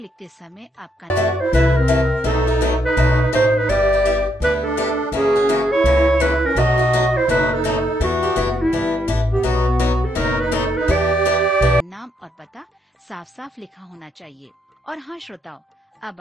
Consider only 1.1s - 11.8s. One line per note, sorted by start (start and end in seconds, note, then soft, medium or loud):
1.10 1.38 F#2 medium
1.10 1.36 F#4 medium
1.10 1.42 D5 medium
1.16 1.27 C3 medium
1.16 1.28 E3 medium
1.16 1.28 A3 medium
1.16 1.28 E4 medium
1.16 1.28 F#4 medium
1.40 1.52 E4 medium
1.40 1.53 C5 medium
1.53 2.10 C2 medium
1.53 1.74 C3 medium
1.53 1.75 E3 medium
1.53 1.75 A3 medium
1.53 1.74 E4 medium
1.53 1.75 E4 medium
1.53 1.75 F#4 medium
1.53 1.77 B4 medium
1.76 2.26 C4 medium
1.76 2.25 A#4 medium
1.88 2.00 C3 medium
1.88 2.00 E3 medium
1.88 2.00 A3 medium
1.88 2.00 E4 medium
1.88 2.00 F#4 medium
2.24 2.82 B1 medium
2.24 2.46 B2 medium
2.24 2.46 F#3 medium
2.24 2.46 A3 medium
2.24 2.46 D#4 medium
2.24 2.79 D#4 medium
2.24 2.46 F#4 medium
2.24 2.80 A4 medium
2.47 2.60 A3 soft
2.47 2.61 D#4 medium
2.47 2.60 F#4 medium
2.61 2.72 B2 medium
2.61 2.72 F#3 medium
2.61 2.72 A3 medium
2.61 2.73 D#4 medium
2.61 2.72 F#4 medium
2.84 3.30 D#4 medium
2.84 3.30 B4 medium
2.97 3.27 B1 medium
2.97 3.18 B2 medium
2.97 3.18 F#3 medium
2.97 3.18 A3 medium
2.97 3.18 D#4 medium
2.97 3.18 F#4 medium
3.33 3.63 A1 medium
3.33 3.44 B2 medium
3.33 3.44 F#3 medium
3.33 3.44 A3 medium
3.33 3.44 D#4 medium
3.33 3.54 D#4 medium
3.33 3.44 F#4 medium
3.33 3.59 C5 medium
3.57 3.69 D#4 medium
3.57 3.71 B4 medium
3.69 4.26 G1 medium
3.69 3.90 G3 medium
3.69 3.90 B3 medium
3.69 3.90 E4 medium
3.69 4.28 G4 medium
3.69 3.91 G4 medium
3.69 4.27 D5 loud
3.93 4.05 B3 soft
3.93 4.05 E4 soft
3.93 4.05 G4 soft
4.05 4.16 G3 medium
4.05 4.16 B3 medium
4.05 4.16 E4 medium
4.05 4.17 G4 medium
4.40 4.98 D2 medium
4.40 4.63 G3 medium
4.40 4.62 B3 medium
4.40 4.52 D4 medium
4.40 4.63 E4 medium
4.40 4.63 G4 medium
4.40 4.53 B4 medium
4.63 5.09 D4 medium
4.63 5.09 A4 medium
4.77 4.88 G3 medium
4.77 4.88 B3 medium
4.77 4.88 E4 medium
4.77 4.89 G4 medium
5.12 5.70 F#1 medium
5.12 5.34 C#3 medium
5.12 5.34 E3 medium
5.12 5.34 A#3 medium
5.12 5.34 C#4 medium
5.12 5.68 C#4 medium
5.12 5.34 F#4 medium
5.12 5.74 G#4 medium
5.36 5.48 A#3 soft
5.36 5.48 C#4 soft
5.36 5.48 F#4 medium
5.49 5.60 C#3 medium
5.49 5.60 E3 medium
5.49 5.60 A#3 medium
5.49 5.60 C#4 medium
5.49 5.60 F#4 medium
5.71 6.20 E4 medium
5.71 6.23 C#5 medium
5.84 6.42 C#2 medium
5.84 6.06 C#3 medium
5.84 6.06 E3 medium
5.84 6.06 A#3 medium
5.84 6.06 C#4 medium
5.84 6.06 F#4 medium
6.20 6.32 C#3 medium
6.20 6.32 E3 medium
6.20 6.32 A#3 medium
6.20 6.32 C#4 medium
6.20 6.44 E4 medium
6.20 6.32 F#4 medium
6.20 6.47 B4 medium
6.44 6.57 C#4 medium
6.44 6.60 A#4 medium
6.55 7.13 B1 medium
6.55 6.78 B2 medium
6.55 6.78 F#3 medium
6.55 6.78 A3 medium
6.55 6.78 D#4 medium
6.55 7.15 F#4 medium
6.55 6.77 F#4 medium
6.55 7.19 D#5 loud
6.78 6.92 A3 soft
6.78 6.92 D#4 medium
6.78 6.91 F#4 medium
6.93 7.04 B2 medium
6.93 7.04 F#3 medium
6.93 7.04 A3 medium
6.93 7.04 D#4 medium
6.93 7.05 F#4 medium
7.16 7.29 E4 medium
7.16 7.30 C5 medium
7.28 7.86 F#1 medium
7.28 7.50 B2 medium
7.28 7.50 F#3 medium
7.28 7.50 A3 medium
7.28 7.50 D#4 medium
7.28 7.51 D#4 medium
7.28 7.50 F#4 medium
7.28 7.55 B4 medium
7.52 8.01 D#4 medium
7.52 8.02 A4 medium
7.64 7.75 B2 medium
7.64 7.76 F#3 medium
7.64 7.76 A3 medium
7.64 7.76 D#4 medium
7.64 7.76 F#4 medium
8.00 8.29 E2 medium
8.00 8.22 E3 medium
8.00 8.22 B3 medium
8.00 8.56 B3 medium
8.00 8.22 D4 medium
8.00 8.63 F#4 medium
8.00 8.21 G4 medium
8.23 8.35 B3 soft
8.23 8.35 D4 medium
8.23 8.36 G4 medium
8.36 8.67 F#1 medium
8.36 8.47 E3 medium
8.36 8.48 B3 medium
8.36 8.47 D4 medium
8.36 8.48 G4 medium
8.62 9.10 G3 medium
8.62 9.10 E4 medium
8.73 9.03 G1 medium
8.73 8.94 E3 medium
8.73 8.94 B3 medium
8.73 8.94 D4 medium
8.73 8.94 G4 medium
9.08 9.39 A1 medium
9.08 9.19 E3 medium
9.08 9.19 B3 medium
9.08 9.20 D4 medium
9.08 9.20 G4 medium
9.31 9.43 B3 medium
9.31 9.47 G4 medium
9.43 10.02 B1 medium
9.43 9.65 B2 medium
9.43 9.65 F#3 medium
9.43 9.65 B3 medium
9.43 10.03 B3 medium
9.43 9.65 D#4 medium
9.43 9.66 F#4 medium
9.43 10.06 F#4 medium
9.79 9.91 B2 medium
9.79 9.91 F#3 medium
9.79 9.91 B3 medium
9.79 9.92 D#4 medium
9.79 9.91 F#4 medium
10.04 10.17 C4 medium
10.04 10.18 A4 medium
10.15 10.74 F#1 medium
10.15 10.37 B2 medium
10.15 10.37 F#3 medium
10.15 10.37 B3 medium
10.15 10.37 D#4 medium
10.15 10.39 D#4 medium
10.15 10.37 F#4 medium
10.15 10.41 A#4 medium
10.40 10.52 D#4 medium
10.40 10.55 B4 medium
10.52 10.63 B2 medium
10.52 10.63 F#3 medium
10.52 10.63 B3 medium
10.52 10.63 D#4 medium
10.52 10.75 D#4 medium
10.52 10.63 F#4 medium
10.52 10.79 A4 medium
10.77 10.89 D#4 medium
10.77 10.93 B4 medium
10.88 11.46 E2 medium
10.88 11.09 E3 medium
10.88 11.09 B3 medium
10.88 11.10 D4 medium
10.88 11.80 G4 medium
10.88 11.10 G4 medium
10.88 11.80 D5 loud
11.25 11.36 E3 medium
11.25 11.36 B3 medium
11.25 11.37 D4 medium
11.25 11.36 G4 medium
11.61 11.80 B1 medium
11.61 11.80 E3 medium
11.61 11.80 B3 medium
11.61 11.80 D4 medium
11.61 11.80 G4 medium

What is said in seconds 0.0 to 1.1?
लिखते समय आपका